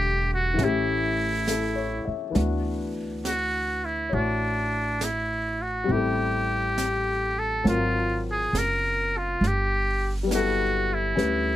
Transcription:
Already playing: upright bass E1, grand piano D3 G3 A3 F#5, muted trumpet G4
0.33 muted trumpet F#4
0.54 grand piano E3 A3
0.59 upright bass A1, grand piano C#4, brush sweep, snare
0.64 muted trumpet E4, grand piano G4
1.48 grand piano A4, snare, hi-hat pedal
1.76 grand piano C#5
2.05 grand piano E5, muted upright bass stroke
2.30 grand piano E3 B3
2.34 upright bass D2, grand piano D4 F#4, brush sweep, snare
3.25 muted trumpet F#4, snare, hi-hat pedal
3.85 muted trumpet E4
4.10 upright bass A1, grand piano E4 F#4 C#5, brush sweep
4.14 muted trumpet D4
5.01 muted trumpet E4, snare, hi-hat pedal
5.62 muted trumpet F#4
5.84 grand piano G3 C4
5.89 upright bass A1, grand piano E4, muted trumpet G4, brush sweep
5.93 grand piano A4
6.78 snare, hi-hat pedal
7.39 muted trumpet A4
7.64 upright bass G#1, grand piano F#3 C4 F4 A#4, brush sweep, snare
7.68 muted trumpet F4
8.31 muted trumpet G#4
8.53 upright bass F#1, snare, hi-hat pedal
8.58 muted trumpet A#4
9.18 muted trumpet F4
9.41 upright bass G1, brush sweep, snare
9.47 muted trumpet G4
10.23 grand piano G3 B3
10.31 grand piano E4, muted trumpet F#4, snare, hi-hat pedal
10.35 grand piano A4
10.94 muted trumpet E4
11.15 upright bass D2, grand piano C#4 G4 B4, brush sweep, snare

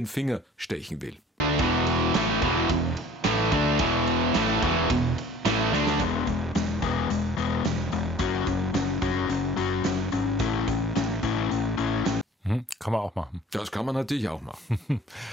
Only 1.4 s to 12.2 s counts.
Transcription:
Already playing: fingered electric bass D2, overdriven electric guitar D3 A3 D4
1.59 fingered electric bass E1, overdriven electric guitar E2 B2 E3, kick, ride
1.87 ride
2.14 fingered electric bass A1, overdriven electric guitar A2 E3 A3, snare, ride
2.41 fingered electric bass E1, overdriven electric guitar E2 B2 E3, kick, ride
2.69 fingered electric bass E1, overdriven electric guitar E2 B2, kick, ride
2.97 ride
3.24 fingered electric bass A1, overdriven electric guitar A2 E3 A3, snare, ride
3.52 fingered electric bass D2, overdriven electric guitar D3 A3 D4, kick, ride
3.79 fingered electric bass E1, overdriven electric guitar E2 B2 E3, kick, ride
4.07 ride
4.34 fingered electric bass A1, overdriven electric guitar A2 E3 A3, snare, ride
4.62 fingered electric bass E1, overdriven electric guitar E2 B2 E3, kick, ride
4.90 fingered electric bass E1, overdriven electric guitar E2 B2, kick, ride
5.18 ride
5.45 fingered electric bass A1, overdriven electric guitar A2 E3 A3, snare, ride
5.72 fingered electric bass D2, overdriven electric guitar D3 A3 D4, snare
5.87 snare
5.99 fingered electric bass E1, overdriven electric guitar E3 G#3 B3, kick, closed hi-hat
6.27 fingered electric bass E1, overdriven electric guitar E3 G#3, kick, closed hi-hat
6.55 fingered electric bass E1, overdriven electric guitar E3 G#3, snare, closed hi-hat
6.82 fingered electric bass E1, overdriven electric guitar E3 G#3 B3, kick, closed hi-hat
7.10 fingered electric bass E1, overdriven electric guitar E3 G#3, closed hi-hat
7.37 fingered electric bass E1, overdriven electric guitar E3 G#3 B3, closed hi-hat
7.65 fingered electric bass E1, overdriven electric guitar E3 G#3, snare, closed hi-hat
7.92 fingered electric bass E1, overdriven electric guitar E3 G#3, closed hi-hat
8.19 fingered electric bass F#1, overdriven electric guitar F#3 C#4 F#4, kick, closed hi-hat
8.47 fingered electric bass F#1, overdriven electric guitar F#3 C#4, kick, closed hi-hat
8.74 fingered electric bass F#1, overdriven electric guitar F#3 C#4, snare, closed hi-hat
9.02 fingered electric bass F#1, overdriven electric guitar F#3 C#4 F#4, kick, closed hi-hat
9.29 fingered electric bass F#1, overdriven electric guitar F#3 C#4, closed hi-hat
9.57 fingered electric bass F#1, overdriven electric guitar F#3 C#4 F#4, closed hi-hat
9.84 fingered electric bass F#1, overdriven electric guitar F#3 C#4, snare, closed hi-hat
10.12 fingered electric bass G#1, overdriven electric guitar F#3 C#4, closed hi-hat
10.39 fingered electric bass A1, overdriven electric guitar A3 C#4 E4, kick, closed hi-hat
10.68 fingered electric bass A1, overdriven electric guitar A3 C#4, kick, closed hi-hat
10.96 fingered electric bass A1, overdriven electric guitar A3 C#4, snare, closed hi-hat
11.23 fingered electric bass A1, overdriven electric guitar A3 C#4 E4, kick, closed hi-hat
11.51 fingered electric bass A1, overdriven electric guitar A3 C#4, closed hi-hat
11.78 fingered electric bass A1, overdriven electric guitar A3 C#4 E4, closed hi-hat
12.06 fingered electric bass A1, overdriven electric guitar A3 C#4, snare, closed hi-hat

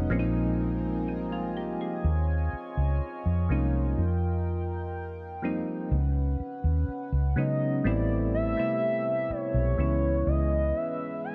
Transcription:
Already playing: synth keys F#3 G#3 B3 C#4 D#4, analog synth pad D#5
0.10 fingered electric bass A#1, synth keys F3 G#3 A#3 C4 C#4, analog synth pad C4 A#4 G#5
0.19 synth keys D#4
1.08 synth keys G3 D#4
1.32 synth keys G#3 F4
1.57 synth keys A#3 G4
1.81 synth keys C4 G#4
2.04 fingered electric bass D#2, analog synth pad F4 C#5
2.53 muted fingered electric bass stroke
2.77 fingered electric bass C#2
3.26 fingered electric bass F2
3.49 fingered electric bass C2, synth keys F3 G#3 A#3 C#4 D#4
3.98 fingered electric bass F2, analog synth pad A#4 G5
5.42 synth keys F3 G3 A#3 C4 D#4
5.91 fingered electric bass C#2, analog synth pad C#4 B4 F#5
6.40 muted fingered electric bass stroke
6.64 fingered electric bass D#2
6.88 muted fingered electric bass stroke
7.12 fingered electric bass C#2
7.36 fingered electric bass C#3, synth keys F#3 G#3 B3 C#4 D#4, soft synth lead D#5
7.84 fingered electric bass A1, synth keys G3 A3 B3 C4 E4, analog synth pad A3 E4 G4 A4, soft synth lead D5
8.35 soft synth lead E5
8.57 synth keys C3 G3 A3 B3 E4
9.30 soft synth lead C#5, muted fingered electric bass stroke
9.54 fingered electric bass B1
9.78 fingered electric bass C#2, synth keys E3 G#3 B3 C#4 E4, analog synth pad G#3 C#4 B4
10.27 fingered electric bass C#2, soft synth lead D#5
10.76 soft synth lead E5
11.24 soft synth lead G#5

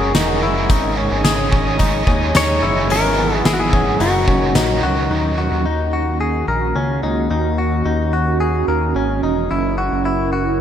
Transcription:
Already playing: analog synth bass F#1, overdriven electric guitar G#3 C#4 F#4 A#4, clean electric guitar C#4, electric slide guitar G#4, ambient pad A#4 F#5 G#5 C#6
0.14 analog synth bass E1, overdriven electric guitar G#3 C#4 F#4, clean electric guitar D#4, snare, closed hi-hat, tambourine
0.18 overdriven electric guitar A#4
0.42 analog synth bass F#1, clean electric guitar E4
0.68 analog synth bass G#1, overdriven electric guitar G#2 C#3 G#3 C#4 D#4 G#4, clean electric guitar D#4, ambient pad C#5 D#5 G#5 D#6, kick, closed hi-hat
0.97 clean electric guitar C#4
1.12 analog synth bass G#1
1.24 clean electric guitar G#4, snare, closed hi-hat, tambourine
1.51 clean electric guitar C#4, overdriven electric guitar C#4 D#4 G#4, kick
1.56 overdriven electric guitar G#3
1.78 overdriven electric guitar G#3 C#4 D#4, clean electric guitar D#4, kick, closed hi-hat
1.83 overdriven electric guitar G#4
2.07 analog synth bass D#2, clean electric guitar C#4, kick
2.34 analog synth bass D#2, overdriven electric guitar G#3 C#4 D#4, clean electric guitar D#4, electric slide guitar C#5, snare, closed hi-hat, tambourine
2.39 overdriven electric guitar G#4
2.63 analog synth bass F#1, clean electric guitar E4
2.88 analog synth bass G#1, overdriven electric guitar G#2 E3 F#3, ambient pad B3 F#5 E6, clean electric guitar C#4, electric slide guitar A#4, closed hi-hat
2.93 overdriven electric guitar B3 E4 G#4
3.18 clean electric guitar B3
3.45 analog synth bass G#1, clean electric guitar E4, electric slide guitar G#4, snare, closed hi-hat, tambourine
3.53 electric slide guitar F#4
3.60 electric slide guitar G#4
3.73 clean electric guitar C#4, celesta F#5, kick
3.99 analog synth bass F#1, overdriven electric guitar F#3 C#4 D#4, clean electric guitar D#4, electric slide guitar F#4, ambient pad C#5 A#5 D#6, closed hi-hat
4.04 overdriven electric guitar A#4
4.28 analog synth bass F#1, clean electric guitar C#4, kick
4.54 analog synth bass A#1, overdriven electric guitar F#3 C#4 D#4, clean electric guitar D#4, snare, closed hi-hat, tambourine
4.59 overdriven electric guitar A#4
4.83 analog synth bass C#2, clean electric guitar F#4
5.10 analog synth bass D#2, ambient pad D#3 A#3 C#4 F#4, clean electric guitar D#4
5.38 clean electric guitar F#4
5.52 analog synth bass D#2
5.66 clean electric guitar D#4
5.93 clean electric guitar F#4
6.21 clean electric guitar G#4
6.48 analog synth bass A#1, clean electric guitar A#4
6.75 analog synth bass C#2, clean electric guitar C#4
7.03 analog synth bass C#2, clean electric guitar D#4
7.31 analog synth bass D#2, clean electric guitar D#4
7.58 clean electric guitar F#4
7.86 analog synth bass D#2, clean electric guitar D#4
8.13 clean electric guitar F#4
8.40 clean electric guitar G#4
8.68 analog synth bass D#2, clean electric guitar A#4
8.95 analog synth bass G#1, clean electric guitar C#4
9.23 analog synth bass E1, clean electric guitar D#4
9.49 analog synth bass F#1, ambient pad F#3 E4 A#4, clean electric guitar E4
9.78 clean electric guitar F#4
9.92 analog synth bass F#1
10.05 clean electric guitar E4
10.33 clean electric guitar F#4

